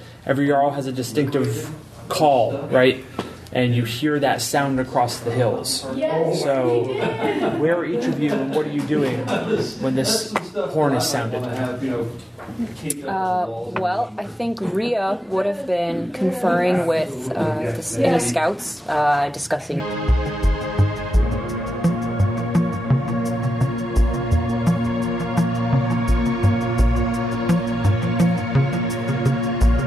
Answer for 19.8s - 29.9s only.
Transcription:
Already playing: string machine G#3 D#4 G#4 C5
19.90 cabasa
20.08 analog synth bass C2, cabasa, low woodblock
20.26 cabasa, low woodblock
20.43 analog synth bass G#1, cabasa
20.61 cabasa, low woodblock
20.78 analog synth bass G#2, cabasa
20.96 cabasa
21.14 analog synth bass A#1, string machine A#2 A#3 F4 C#5, cabasa
21.31 cabasa
21.49 cabasa
21.67 cabasa
21.84 analog synth bass F3, cabasa
22.02 cabasa
22.19 analog synth bass G#2, cabasa
22.37 cabasa
22.55 analog synth bass F3, cabasa
22.73 cabasa
22.90 analog synth bass C#3
23.08 cabasa
23.25 cabasa
23.43 cabasa
23.61 analog synth bass C#3, cabasa
23.78 cabasa
23.96 analog synth bass A#1, cabasa
24.14 cabasa
24.31 analog synth bass F2, cabasa
24.49 cabasa
24.67 analog synth bass F3, cabasa
24.84 cabasa
25.02 cabasa
25.20 cabasa
25.37 analog synth bass F3, cabasa
25.55 cabasa
25.73 analog synth bass C#3
25.90 cabasa
26.08 analog synth bass A#1, cabasa
26.26 cabasa
26.43 analog synth bass G#2, cabasa
26.61 cabasa
26.78 analog synth bass A#1, cabasa
26.96 cabasa
27.14 cabasa
27.31 cabasa
27.49 analog synth bass F3, cabasa
27.67 cabasa
27.84 analog synth bass G#2, cabasa
28.02 cabasa
28.20 analog synth bass F3, cabasa
28.37 cabasa
28.55 analog synth bass C#3
28.73 cabasa
28.90 cabasa
29.08 cabasa
29.25 analog synth bass C#3, cabasa
29.43 cabasa
29.61 analog synth bass A#1, cabasa
29.79 cabasa

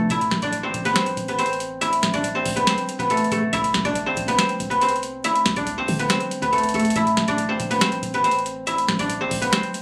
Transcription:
Already playing: tine electric piano C3 F3 A3 D4 F4, guzheng A3 B3 D4 E4 A4 B4 D5 E5
0.10 808-style bass A1, guzheng E4 E5, kick, closed hi-hat
0.21 closed hi-hat
0.31 808-style bass A1, kick, snare
0.42 guzheng D4 D5, kick, closed hi-hat
0.53 closed hi-hat
0.63 guzheng C4 C5
0.74 808-style bass A1, kick, closed hi-hat
0.85 guzheng B3 B4, closed hi-hat
0.96 guzheng C4 C5, snare, closed hi-hat
1.06 closed hi-hat
1.17 808-style bass A1, kick, closed hi-hat
1.28 guzheng B3 B4, closed hi-hat
1.38 guzheng C4 C5, closed hi-hat
1.46 closed hi-hat
1.53 closed hi-hat
1.60 closed hi-hat
1.81 guzheng E4 E5, closed hi-hat
1.93 closed hi-hat
2.03 808-style bass A1, kick, snare
2.14 guzheng D4 D5, kick, closed hi-hat
2.24 closed hi-hat
2.35 guzheng C4 C5
2.46 808-style bass C2, kick, open hi-hat
2.56 guzheng B3 B4, closed hi-hat
2.67 guzheng C4 C5, snare, closed hi-hat
2.78 closed hi-hat
2.89 closed hi-hat
2.99 808-style bass A1, guzheng B3 B4, kick, closed hi-hat
3.10 guzheng A3 A4, closed hi-hat
3.17 closed hi-hat
3.24 closed hi-hat
3.31 808-style bass A1, guzheng A3 A4, kick, closed hi-hat
3.53 808-style bass C2, guzheng E4 E5, kick, closed hi-hat
3.64 closed hi-hat
3.74 808-style bass C2, kick, snare
3.85 guzheng D4 D5, kick, closed hi-hat
3.95 closed hi-hat
4.06 guzheng C4 C5
4.17 808-style bass C2, kick, closed hi-hat
4.28 guzheng B3 B4, closed hi-hat
4.39 guzheng C4 C5, snare, closed hi-hat
4.49 closed hi-hat
4.60 808-style bass C2, kick, closed hi-hat
4.70 guzheng B3 B4, closed hi-hat
4.81 guzheng C4 C5, closed hi-hat
4.89 closed hi-hat
4.96 closed hi-hat
5.03 closed hi-hat
5.24 guzheng E4 E5, closed hi-hat
5.36 closed hi-hat
5.46 808-style bass D2, kick, snare
5.56 guzheng D4 D5, kick, closed hi-hat
5.67 closed hi-hat
5.78 808-style bass C2, guzheng C4 C5
5.88 808-style bass D3, kick, open hi-hat
5.99 guzheng B3 B4, closed hi-hat
6.10 guzheng C4 C5, snare, closed hi-hat
6.20 closed hi-hat
6.31 closed hi-hat
6.42 808-style bass D2, guzheng B3 B4, kick, closed hi-hat
6.52 guzheng A3 A4, closed hi-hat
6.58 closed hi-hat
6.63 closed hi-hat
6.69 closed hi-hat
6.74 808-style bass D2, guzheng A3 A4, kick, closed hi-hat
6.80 closed hi-hat
6.85 closed hi-hat
6.90 closed hi-hat
6.96 808-style bass A1, guzheng E4 E5, kick, closed hi-hat
7.07 closed hi-hat
7.17 808-style bass A1, kick, snare
7.28 guzheng D4 D5, kick, closed hi-hat
7.38 closed hi-hat
7.49 guzheng C4 C5
7.60 808-style bass A1, kick, closed hi-hat
7.71 guzheng B3 B4, closed hi-hat
7.81 guzheng C4 C5, snare, closed hi-hat
7.92 closed hi-hat
8.03 808-style bass A1, kick, closed hi-hat
8.14 guzheng B3 B4, closed hi-hat
8.24 guzheng C4 C5, closed hi-hat
8.31 closed hi-hat
8.39 closed hi-hat
8.46 closed hi-hat
8.67 guzheng E4 E5, closed hi-hat
8.78 closed hi-hat
8.89 808-style bass A1, kick, snare
8.99 guzheng D4 D5, kick, closed hi-hat
9.10 closed hi-hat
9.21 guzheng C4 C5
9.31 808-style bass C2, kick, open hi-hat
9.41 guzheng B3 B4, closed hi-hat
9.53 guzheng C4 C5, snare, closed hi-hat
9.63 closed hi-hat
9.74 closed hi-hat

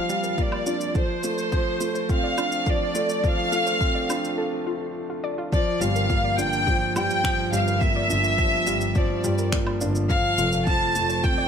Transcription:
Already playing: grand piano F3 G3 A#3 D4, violin section F5
0.09 grand piano G3, synth arpeggio sound F4, shaker
0.24 synth arpeggio sound A#4, shaker
0.38 grand piano A#3, synth arpeggio sound F4, violin section D5, kick, shaker
0.52 synth arpeggio sound D5, low woodblock
0.66 grand piano D4, synth arpeggio sound F4, shaker
0.81 shaker
0.95 grand piano F3, synth arpeggio sound A4, violin section C5, kick, shaker
1.23 grand piano A3, synth arpeggio sound F4, shaker
1.38 shaker
1.52 grand piano F3, kick, shaker
1.80 grand piano A3, synth arpeggio sound F4, shaker
1.95 synth arpeggio sound C5, shaker
2.09 grand piano C4, synth arpeggio sound F4, violin section F5, kick, shaker
2.23 synth arpeggio sound D5
2.38 grand piano D4, synth arpeggio sound F4, low woodblock, shaker
2.52 shaker
2.66 grand piano F3, synth arpeggio sound A4, violin section D5, kick, shaker
2.95 grand piano A3, synth arpeggio sound F4, shaker
3.09 shaker
3.23 grand piano F3, violin section F5, kick, shaker
3.52 grand piano A3, synth arpeggio sound F4, shaker
3.67 synth arpeggio sound C5, shaker
3.81 grand piano C4, synth arpeggio sound F4, kick, shaker
3.95 synth arpeggio sound D5
4.09 grand piano D4, synth arpeggio sound F4, low woodblock, shaker
4.24 shaker
4.38 synth arpeggio sound A4
4.67 synth arpeggio sound F4
5.10 synth arpeggio sound F4
5.24 synth arpeggio sound D5
5.38 synth arpeggio sound F4
5.53 grand piano F3, violin section D5, kick, shaker
5.81 double bass section G1, grand piano G3, synth arpeggio sound F4, violin section F5, shaker
5.96 synth arpeggio sound A#4, shaker
6.10 grand piano A#3, synth arpeggio sound F4, kick, shaker
6.24 synth arpeggio sound D5
6.38 double bass section G1, grand piano D4, synth arpeggio sound F4, violin section G5, shaker
6.53 shaker
6.67 grand piano F3, synth arpeggio sound G4, kick, shaker
6.95 double bass section G2, grand piano G3, synth arpeggio sound F4, violin section G5, low woodblock, shaker
7.10 shaker
7.24 grand piano F3, finger snap, kick, shaker
7.52 double bass section G1, grand piano G3, synth arpeggio sound F4, violin section F5, shaker
7.67 synth arpeggio sound A#4, shaker
7.81 grand piano A#3, synth arpeggio sound F4, violin section E5, kick, shaker
7.96 synth arpeggio sound D5
8.09 double bass section G1, grand piano D4, synth arpeggio sound F4, shaker
8.24 shaker
8.38 grand piano F3, synth arpeggio sound G4, kick, shaker
8.66 double bass section G1, grand piano G3, synth arpeggio sound F4, shaker
8.81 shaker
8.95 grand piano F3, violin section D5, kick, shaker
9.24 double bass section G2, grand piano G3, synth arpeggio sound F4, shaker
9.38 synth arpeggio sound A#4, shaker
9.52 grand piano A#3, synth arpeggio sound F4, finger snap, kick, shaker
9.67 synth arpeggio sound D5, low woodblock
9.81 double bass section G1, grand piano D4, synth arpeggio sound F4, shaker
9.95 shaker
10.09 grand piano F3, synth arpeggio sound A4, violin section F5, kick, shaker
10.38 double bass section F1, grand piano A3, synth arpeggio sound F4, shaker
10.53 shaker
10.67 grand piano F3, violin section A5, kick, shaker
10.95 double bass section F1, grand piano A3, synth arpeggio sound F4, shaker
11.09 synth arpeggio sound C5, shaker
11.24 grand piano C4, synth arpeggio sound F4, violin section G5, kick, shaker
11.38 synth arpeggio sound D5

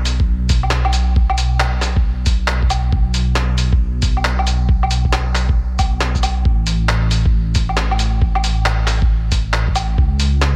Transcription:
Already playing: detuned saw bass B1
0.05 open hi-hat, shaker
0.20 kick
0.49 kick, open hi-hat, shaker
0.63 low woodblock
0.71 clap
0.85 low woodblock
0.93 open hi-hat, shaker
1.16 kick
1.30 low woodblock
1.38 open hi-hat, shaker
1.60 clap, low woodblock
1.82 clap, open hi-hat, shaker
1.96 kick
2.26 kick, open hi-hat, shaker
2.48 clap
2.63 kick
2.70 open hi-hat, low woodblock, shaker
2.92 detuned saw bass B1, kick
3.14 open hi-hat, shaker
3.36 clap
3.58 open hi-hat, shaker
3.73 kick
4.02 kick, open hi-hat, shaker
4.17 low woodblock
4.25 clap
4.39 low woodblock
4.47 open hi-hat, shaker
4.69 kick
4.83 low woodblock
4.91 open hi-hat, shaker
5.05 kick
5.13 clap, low woodblock
5.35 clap, open hi-hat, shaker
5.49 kick
5.79 kick, open hi-hat, low woodblock, shaker
6.01 clap
6.15 kick, shaker
6.23 open hi-hat, low woodblock, shaker
6.45 detuned saw bass A1, kick
6.67 open hi-hat, shaker
6.89 clap
7.11 open hi-hat, shaker
7.26 kick
7.55 kick, open hi-hat, shaker
7.69 low woodblock
7.77 clap
7.91 low woodblock
7.99 open hi-hat, shaker
8.22 kick
8.35 low woodblock
8.44 open hi-hat, shaker
8.66 clap, low woodblock
8.87 clap, open hi-hat, shaker
9.02 kick
9.32 kick, open hi-hat, shaker
9.53 clap
9.68 kick
9.76 open hi-hat, low woodblock, shaker
9.98 detuned saw bass C#2, kick
10.20 open hi-hat, shaker
10.42 clap

